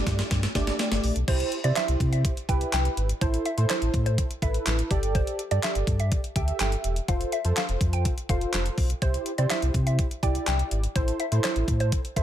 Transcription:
Already playing: A3 D4 G4 D5
0.06 G2, kick, snare, closed hi-hat
0.19 snare, closed hi-hat
0.31 G2, kick, snare, closed hi-hat
0.43 snare, closed hi-hat
0.55 G1 A3 D4 G4 D5, kick, snare, closed hi-hat
0.67 snare, closed hi-hat
0.79 snare, closed hi-hat
0.92 G1, snare, closed hi-hat
1.04 A#1, open hi-hat
1.16 B1, closed hi-hat
1.28 C2 E4 G4 C5, kick, closed hi-hat, crash
1.40 closed hi-hat
1.52 closed hi-hat
1.64 C3 E4 G4 C5 D5, closed hi-hat
1.76 E5, snare, clap, closed hi-hat
1.88 C2, closed hi-hat
2.00 C3, kick, closed hi-hat
2.13 E5, closed hi-hat
2.25 kick, closed hi-hat
2.37 closed hi-hat
2.49 C2 E4 G4 B4 G5, kick, closed hi-hat
2.61 closed hi-hat
2.73 C2 G5, snare, clap, closed hi-hat
2.85 closed hi-hat
2.97 G#1, closed hi-hat
3.09 closed hi-hat
3.21 A1 E4 A4 C5, kick, closed hi-hat
3.34 closed hi-hat
3.45 E5, closed hi-hat
3.57 A2 E4 A4 C5, closed hi-hat
3.70 C5, snare, clap, closed hi-hat
3.82 A1, closed hi-hat
3.94 A2, kick, closed hi-hat
4.06 C5, closed hi-hat
4.18 kick, closed hi-hat
4.31 closed hi-hat
4.42 A1 E4 A4 B4 E5, kick, closed hi-hat
4.54 closed hi-hat
4.66 A1, snare, clap, closed hi-hat
4.79 closed hi-hat
4.91 G1 G4 A4 D5, kick, closed hi-hat
5.03 closed hi-hat
5.15 C5, kick, closed hi-hat
5.27 closed hi-hat
5.39 closed hi-hat
5.51 G2 G4 A4 D5, closed hi-hat
5.63 E5, snare, clap, closed hi-hat
5.75 G1, closed hi-hat
5.87 G2, kick, closed hi-hat
6.00 E5, closed hi-hat
6.12 kick, closed hi-hat
6.24 closed hi-hat
6.36 D2 G4 A4 E5 G5, kick, closed hi-hat
6.48 closed hi-hat
6.60 G1 G5, snare, clap, closed hi-hat
6.72 closed hi-hat
6.84 E1, closed hi-hat
6.96 closed hi-hat
7.08 F1 F4 A4 C5 F5, kick, closed hi-hat
7.21 closed hi-hat
7.32 E5, closed hi-hat
7.45 F2 F4 A4 C5, closed hi-hat
7.57 F5, snare, clap, closed hi-hat
7.69 F1, closed hi-hat
7.81 F2, kick, closed hi-hat
7.93 G5, closed hi-hat
8.05 kick, closed hi-hat
8.18 closed hi-hat
8.29 F1 F4 A4 C5 F5, kick, closed hi-hat
8.41 closed hi-hat
8.53 F1, snare, clap, closed hi-hat
8.66 closed hi-hat
8.78 B1, kick, open hi-hat
8.90 closed hi-hat
9.02 C2 E4 G4 C5, kick, closed hi-hat
9.14 closed hi-hat
9.26 closed hi-hat
9.38 C3 E4 G4 C5 D5, closed hi-hat
9.50 E5, snare, clap, closed hi-hat
9.62 C2, closed hi-hat
9.74 C3, kick, closed hi-hat
9.87 E5, closed hi-hat
9.99 kick, closed hi-hat
10.11 closed hi-hat
10.23 C2 E4 G4 D5 G5, kick, closed hi-hat
10.35 closed hi-hat
10.47 C2 G5, snare, clap, closed hi-hat
10.59 closed hi-hat
10.71 G#1, closed hi-hat
10.84 closed hi-hat
10.95 A1 E4 A4 C5, kick, closed hi-hat
11.08 closed hi-hat
11.20 E5, closed hi-hat
11.32 A2 E4 A4 C5, closed hi-hat
11.44 C5, snare, clap, closed hi-hat
11.56 A1, closed hi-hat
11.68 A2, kick, closed hi-hat
11.80 C5, closed hi-hat
11.92 kick, closed hi-hat
12.05 closed hi-hat
12.16 A1 E4 A4 C5 E5, kick, closed hi-hat

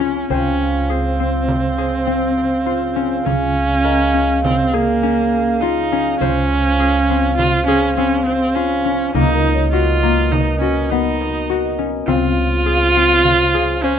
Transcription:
Already playing: C#2 C#3 F4 G#4 C5 F5
0.00 C#4, frame drum
0.30 C#2 C#3 C#4 C5 F5 G5, frame drum
0.90 C4 G#4
1.19 C4, frame drum
1.48 frame drum
1.78 G#4
2.07 C4
2.38 frame drum
2.66 F4
2.96 C#4, frame drum
3.25 C#2 C#4 G#4, frame drum
3.85 A#4 D#5
4.14 C#4
4.44 C4, frame drum
4.74 A#3 G#4
5.03 C#4
5.33 frame drum
5.61 D#4 F4
5.92 C#4, frame drum
6.20 C#2 C#4 C5, frame drum
6.80 G#4
7.10 C4
7.38 F4, frame drum
7.67 C#4 G#4
7.97 C4 C#4
8.26 C4, frame drum
8.56 C#4 F4
8.85 C#4, frame drum
9.14 C#2 B2 A#3 D#4 A#4 D#5, frame drum
9.35 A#4
9.55 C#5
9.72 F4 F#4
10.03 A#3, frame drum
10.32 D#4, frame drum
10.60 C#4 F#4, frame drum
10.90 B3 D#4
11.21 frame drum
11.50 F#4, frame drum
11.79 C#4, frame drum
12.07 C#2 C#3 C4 F4 C5 F5, frame drum
12.66 G#4
12.96 C4, frame drum
13.25 frame drum
13.55 G#4
13.83 C#4 C5

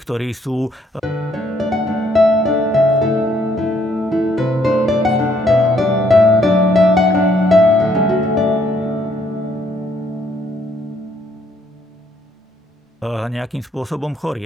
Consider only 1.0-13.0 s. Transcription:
1.03 D3 B4
1.34 A3 D4 C#5
1.60 D5
1.72 F#5
1.87 A3 D4
2.15 E5
2.45 A3 D4 D5
2.74 C#3 E5
3.02 A3 E4 A4
3.57 A3 E4
4.12 A3 E4
4.37 C3 B4
4.64 A3 D4 C5
4.88 D5
5.05 F#5
5.19 A3 D4
5.47 B2 E5
5.78 G3 D4 D5
6.11 A2 E5
6.42 F#3 D4 D5
6.76 E5
6.97 F#5
7.14 F#3 D4
7.51 A2 E5
7.80 D3
7.95 G3 A3 C#4
8.09 F#4
8.23 A4
8.37 D5

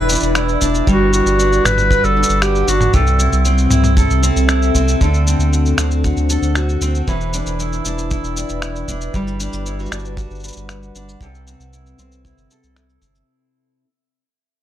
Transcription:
Already playing: E1 E3 E4 B4 D5 G5
0.09 D4, shaker
0.12 shaker
0.15 shaker
0.17 shaker
0.20 E1, shaker
0.23 shaker
0.35 E4, finger snap, shaker
0.49 shaker
0.61 E1 D4, kick, shaker
0.75 shaker
0.87 G1 G3 F#4, kick, shaker
1.13 F#4, shaker
1.26 G1, shaker
1.39 D4, shaker
1.53 shaker
1.64 G1 F#4 B4, finger snap, mid tom, shaker
1.78 F#5, mid tom, shaker
1.90 B4, kick, shaker
2.04 G1 A4, shaker
2.17 D4
2.23 shaker
2.29 G1, shaker
2.42 F#4 G4, finger snap, shaker
2.55 shaker
2.68 G1 D4 F#4, shaker
2.81 mid tom, shaker
2.94 C2 C3 C4 A4, kick, shaker
3.07 shaker
3.19 E4, shaker
3.31 C2 A4, shaker
3.45 C4, shaker
3.58 shaker
3.68 C2 E4 E5, mid tom, shaker
3.84 mid tom, shaker
3.97 A4, kick, shaker
4.10 C2, shaker
4.23 C4, shaker
4.36 C2, shaker
4.49 E4, finger snap, shaker
4.62 shaker
4.75 C2 C4, kick, shaker
4.88 shaker
5.01 D2 D3 D4 A4, kick, shaker
5.14 shaker
5.27 C4, shaker
5.39 D2, shaker
5.53 F#4, shaker
5.66 shaker
5.72 C5 F#5
5.78 D2 C4, finger snap, shaker
5.91 shaker
6.04 F#4, kick, shaker
6.17 D2, shaker
6.30 A4, shaker
6.42 D2, shaker
6.55 F#4, finger snap, shaker
6.69 shaker
6.81 D2 C4, shaker
6.95 shaker
7.08 E1 E3 E4 B4, kick, shaker
7.21 shaker
7.31 D4 D5, shaker
7.46 E1 B4, shaker
7.59 E4, shaker
7.73 shaker
7.85 E1 D4, shaker
7.98 G5, shaker
8.11 E4, kick, shaker
8.23 E1, shaker
8.37 B4, shaker
8.49 E1, shaker
8.62 E4, finger snap, shaker
8.76 shaker
8.88 E1 D4, kick, shaker
9.01 shaker
9.13 G1 G3 B4, kick, shaker
9.27 shaker
9.40 D4, shaker
9.53 G1, shaker
9.66 E4, shaker
9.79 F#4, shaker
9.86 shaker
9.92 G1 D4, finger snap, shaker
10.05 F#5, shaker
10.17 F#4, kick, shaker
10.30 G1, shaker
10.35 shaker
10.40 shaker
10.44 B4, shaker
10.48 shaker
10.53 G1, shaker
10.57 shaker
10.69 F#4, finger snap, shaker
10.83 shaker
10.95 G1 D4, shaker
11.09 shaker
11.20 C2 C3 C4 A4, kick, shaker
11.35 shaker
11.47 C4, shaker
11.56 C2 A4
11.61 shaker
11.73 E4, shaker
11.86 shaker
11.98 C2 C4, shaker
12.12 E5, shaker
12.25 E4, kick, shaker
12.38 G1, shaker
12.51 A4, shaker
12.63 C2, shaker
12.76 E4, finger snap, shaker
12.89 shaker
13.02 G1 C4, kick, shaker
13.15 shaker

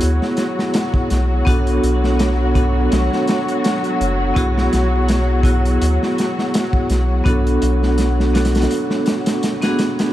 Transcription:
Already playing: F#3 B3 E4 F#4 G#4
0.01 D2, closed hi-hat
0.22 snare
0.37 snare, closed hi-hat
0.59 snare
0.74 snare, closed hi-hat
0.94 kick
1.10 B1, snare, closed hi-hat
1.45 B1 B3 D4 F#4 A4, kick, closed hi-hat
1.67 closed hi-hat
1.83 B1, closed hi-hat
2.04 snare
2.19 snare, closed hi-hat
2.54 B3 D4 F#4 A4, kick, closed hi-hat
2.92 B1, snare, closed hi-hat
3.13 snare
3.28 snare, closed hi-hat
3.48 closed hi-hat
3.64 snare, closed hi-hat
3.84 closed hi-hat
4.00 F#1, closed hi-hat
4.34 B1 B3 E4 F#4 G#4, kick, closed hi-hat
4.58 snare
4.73 B1, snare, closed hi-hat
5.08 snare, closed hi-hat
5.43 B3 E4 F#4 G#4, kick, closed hi-hat
5.65 closed hi-hat
5.82 D2, closed hi-hat
6.03 snare
6.18 snare, closed hi-hat
6.39 snare
6.54 snare, closed hi-hat
6.73 kick
6.90 B1, snare, closed hi-hat
7.24 B1 B3 D4 F#4 A4, kick, closed hi-hat
7.47 closed hi-hat
7.62 B1, closed hi-hat
7.83 snare
7.98 snare, closed hi-hat
8.20 snare
8.33 B3 D4 F#4 A4, snare, closed hi-hat
8.45 snare, closed hi-hat
8.55 snare, closed hi-hat
8.62 snare, closed hi-hat
8.71 closed hi-hat
8.90 snare
9.06 snare, closed hi-hat
9.26 snare, closed hi-hat
9.43 snare, closed hi-hat
9.62 B3 D4 F#4 G#4, snare, closed hi-hat
9.79 snare, closed hi-hat
9.99 snare, closed hi-hat

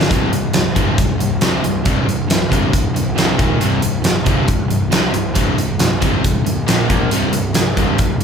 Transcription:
Already playing: G3 D4 A4
0.01 snare
0.09 C1 C2 G2 C3, kick, closed hi-hat
0.31 C1 C2 G2, closed hi-hat
0.53 C1 C2 G2, snare, closed hi-hat
0.75 G1 C2 G2 C3, kick, closed hi-hat
0.97 C1 C2 G2, kick, closed hi-hat
1.18 C1 C2 G2, closed hi-hat
1.41 C2 G2 C3, snare, closed hi-hat
1.64 C1 C2 G2, closed hi-hat
1.85 C1 C2 G2 C3, kick, closed hi-hat
2.07 C1 C2 G2, closed hi-hat
2.30 C1 C2 G2, snare, closed hi-hat
2.50 G1 C2 G2 C3, kick, closed hi-hat
2.72 C1 C2 G2, kick, closed hi-hat
2.95 C1 C2 G2, closed hi-hat
3.17 C2 G2 C3, snare, closed hi-hat
3.38 D#1 D#2 A#2 D#3, kick, closed hi-hat
3.59 C1 C2 G2 C3, closed hi-hat
3.82 C1 C2 G2, closed hi-hat
4.04 C1 C2 G2, snare, closed hi-hat
4.26 G1 C2 G2 C3, kick, closed hi-hat
4.48 C1 C2 G2, kick, closed hi-hat
4.70 C1 C2 G2, closed hi-hat
4.91 C2 G2 C3, snare, closed hi-hat
5.14 C1 C2 G2, closed hi-hat
5.34 C1 C2 G2 C3, kick, closed hi-hat
5.57 C1 C2 G2, closed hi-hat
5.79 C1 C2 G2, snare, closed hi-hat
6.00 G1 C2 G2 C3, kick, closed hi-hat
6.22 C1 C2 G2, kick, closed hi-hat
6.45 C1 C2 G2, closed hi-hat
6.66 A#1 A#2 F3 A#3, snare, closed hi-hat
6.88 A#1 A#2 F3 A#3, kick, closed hi-hat
7.11 C1 C2 G2 C3, closed hi-hat
7.33 C1 C2 G2, closed hi-hat
7.53 C1 C2 G2, snare, closed hi-hat
7.76 G1 C2 G2 C3, kick, closed hi-hat
7.98 C1 C2 G2, kick, closed hi-hat
8.20 C1 C2, closed hi-hat

